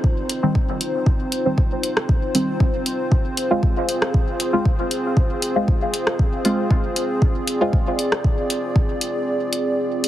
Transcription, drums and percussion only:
0.04 kick
0.29 closed hi-hat
0.55 kick
0.81 closed hi-hat
1.06 kick
1.32 closed hi-hat
1.58 kick
1.83 closed hi-hat
1.97 cross-stick
2.09 kick
2.35 closed hi-hat
2.60 kick
2.86 closed hi-hat
3.12 kick
3.37 closed hi-hat
3.63 kick
3.89 closed hi-hat
4.02 cross-stick
4.14 kick
4.40 closed hi-hat
4.65 kick
4.91 closed hi-hat
5.17 kick
5.42 closed hi-hat
5.68 kick
5.94 closed hi-hat
6.07 cross-stick
6.19 kick
6.45 closed hi-hat
6.71 kick
6.96 closed hi-hat
7.22 kick
7.47 closed hi-hat
7.73 kick
7.99 closed hi-hat
8.12 cross-stick
8.24 kick
8.50 closed hi-hat
8.76 kick
9.01 closed hi-hat
9.53 closed hi-hat
10.04 closed hi-hat

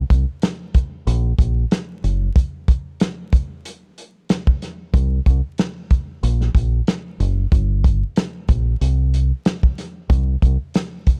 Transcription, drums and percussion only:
0.10 kick, closed hi-hat
0.42 snare, closed hi-hat
0.74 kick, closed hi-hat
1.07 closed hi-hat
1.39 kick, closed hi-hat
1.71 snare, closed hi-hat
2.04 closed hi-hat
2.36 kick, closed hi-hat
2.68 kick, closed hi-hat
3.00 snare, closed hi-hat
3.32 kick, closed hi-hat
3.65 closed hi-hat
3.98 closed hi-hat
4.29 snare, closed hi-hat
4.47 kick
4.62 snare, closed hi-hat
4.94 kick, closed hi-hat
5.26 kick, closed hi-hat
5.58 snare, closed hi-hat
5.91 kick, closed hi-hat
6.23 closed hi-hat
6.41 snare
6.55 kick, closed hi-hat
6.87 snare, closed hi-hat
7.20 closed hi-hat
7.52 kick, closed hi-hat
7.84 kick, closed hi-hat
8.16 snare, closed hi-hat
8.49 kick, closed hi-hat
8.81 closed hi-hat
9.14 closed hi-hat
9.45 snare, closed hi-hat
9.63 kick
9.78 snare, closed hi-hat
10.10 kick, closed hi-hat
10.42 kick, closed hi-hat
10.74 snare, closed hi-hat
11.07 kick, closed hi-hat

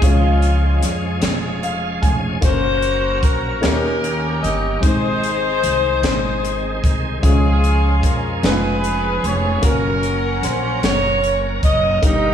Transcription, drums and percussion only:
0.02 kick, closed hi-hat
0.42 closed hi-hat
0.82 snare, closed hi-hat
1.22 snare, closed hi-hat
1.63 closed hi-hat
2.03 kick, closed hi-hat
2.42 kick, closed hi-hat
2.82 closed hi-hat
3.23 kick, closed hi-hat
3.63 snare, closed hi-hat
4.04 closed hi-hat
4.44 closed hi-hat
4.83 kick, closed hi-hat
5.24 closed hi-hat
5.64 closed hi-hat
6.03 snare, closed hi-hat
6.45 closed hi-hat
6.84 kick, closed hi-hat
7.23 kick, closed hi-hat
7.64 closed hi-hat
8.03 kick, closed hi-hat
8.43 snare, closed hi-hat
8.84 closed hi-hat
9.24 closed hi-hat
9.63 kick, closed hi-hat
10.03 closed hi-hat
10.43 snare, closed hi-hat
10.83 snare, closed hi-hat
11.24 closed hi-hat
11.63 kick, closed hi-hat
12.03 kick, closed hi-hat

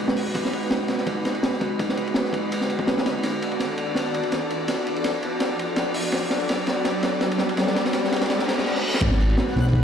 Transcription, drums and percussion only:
0.08 snare
0.17 open hi-hat
0.35 kick, ride
0.45 snare
0.53 ride
0.63 ride
0.70 snare, ride
0.80 snare
0.88 snare, ride
0.98 snare
1.06 kick, ride
1.25 snare, ride
1.35 ride
1.43 snare, ride
1.53 snare
1.61 kick, ride
1.79 kick, ride
1.89 snare
1.97 ride
2.07 ride
2.14 snare, ride
2.25 snare
2.33 kick, ride
2.52 ride
2.61 snare
2.70 ride
2.79 kick
2.87 snare, ride
2.98 snare
3.06 snare, ride
3.23 snare, ride
3.42 ride
3.52 ride
3.59 snare, ride
3.78 ride
3.95 snare, ride
4.14 ride
4.23 ride
4.32 snare, ride
4.50 ride
4.68 snare, ride
4.87 ride
4.96 ride
5.04 snare, ride
5.23 ride
5.40 snare, ride
5.59 ride
5.76 snare, ride
5.94 open hi-hat
6.12 snare, ride
6.30 snare, ride
6.40 ride
6.49 snare, ride
6.67 snare, ride
6.85 snare, ride
7.03 snare, ride
7.21 snare, ride
7.31 ride
7.38 snare
7.49 ride
7.57 snare, ride
7.67 snare
7.75 snare, ride
7.85 snare, ride
7.93 snare, ride
8.04 snare
8.12 snare, ride
8.16 ride
8.21 snare, ride
8.26 snare, ride
8.30 ride
8.39 snare
8.48 snare, ride
8.58 snare
8.66 snare
8.75 snare
8.94 snare
9.02 kick, crash, ride
9.12 snare
9.21 ride
9.30 ride
9.38 snare, ride
9.48 snare
9.57 snare, ride
9.67 snare
9.73 kick, ride

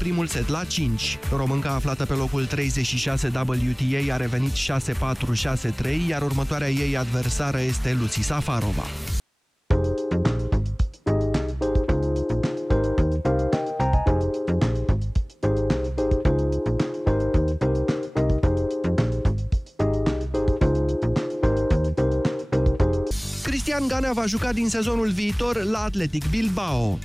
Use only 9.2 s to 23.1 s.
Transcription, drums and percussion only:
9.71 kick, closed hi-hat
9.84 closed hi-hat
9.98 closed hi-hat
10.11 closed hi-hat
10.26 snare, clap
10.39 closed hi-hat
10.52 kick, closed hi-hat
10.66 closed hi-hat
10.79 kick, closed hi-hat
10.94 closed hi-hat
11.07 closed hi-hat
11.21 closed hi-hat
11.35 snare, clap
11.48 closed hi-hat
11.62 closed hi-hat
11.75 kick, closed hi-hat
11.89 kick, closed hi-hat
12.03 closed hi-hat
12.16 closed hi-hat
12.29 closed hi-hat
12.44 snare, clap
12.57 closed hi-hat
12.70 kick, closed hi-hat
12.84 closed hi-hat
12.98 kick, closed hi-hat
13.12 closed hi-hat
13.25 closed hi-hat
13.39 closed hi-hat
13.53 snare, clap
13.66 closed hi-hat
13.80 closed hi-hat
13.93 kick, closed hi-hat
14.07 kick, closed hi-hat
14.21 closed hi-hat
14.34 closed hi-hat
14.47 closed hi-hat
14.62 snare, clap
14.75 closed hi-hat
14.89 kick, closed hi-hat
15.01 closed hi-hat
15.15 kick, closed hi-hat
15.30 closed hi-hat
15.43 closed hi-hat
15.57 closed hi-hat
15.70 snare, clap
15.84 closed hi-hat
15.98 closed hi-hat
16.11 kick, closed hi-hat
16.25 kick, closed hi-hat
16.39 closed hi-hat
16.52 closed hi-hat
16.66 closed hi-hat
16.80 snare, clap
16.94 closed hi-hat
17.07 kick, closed hi-hat
17.20 closed hi-hat
17.34 kick, closed hi-hat
17.48 closed hi-hat
17.61 closed hi-hat
17.75 closed hi-hat
17.89 snare, clap
18.03 closed hi-hat
18.17 closed hi-hat
18.30 kick, closed hi-hat
18.43 kick, closed hi-hat
18.57 closed hi-hat
18.71 closed hi-hat
18.84 closed hi-hat
18.98 snare, clap
19.12 closed hi-hat
19.25 kick, closed hi-hat
19.38 closed hi-hat
19.52 kick, closed hi-hat
19.66 closed hi-hat
19.80 closed hi-hat
19.93 closed hi-hat
20.07 snare, clap
20.21 closed hi-hat
20.35 closed hi-hat
20.48 kick, closed hi-hat
20.61 kick, closed hi-hat
20.75 closed hi-hat
20.89 closed hi-hat
21.02 closed hi-hat
21.16 snare, clap
21.30 closed hi-hat
21.43 kick, closed hi-hat
21.57 closed hi-hat
21.70 kick, closed hi-hat
21.84 closed hi-hat
21.97 closed hi-hat
22.11 closed hi-hat
22.25 snare, clap
22.39 closed hi-hat
22.53 closed hi-hat
22.66 kick, closed hi-hat
22.80 kick, closed hi-hat
22.93 closed hi-hat
23.07 closed hi-hat

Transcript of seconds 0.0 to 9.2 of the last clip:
primul set la 5. Românca aflată pe locul 36 WTA a revenit 6-4-6-3, iar următoarea ei adversară este Lucy Safarova.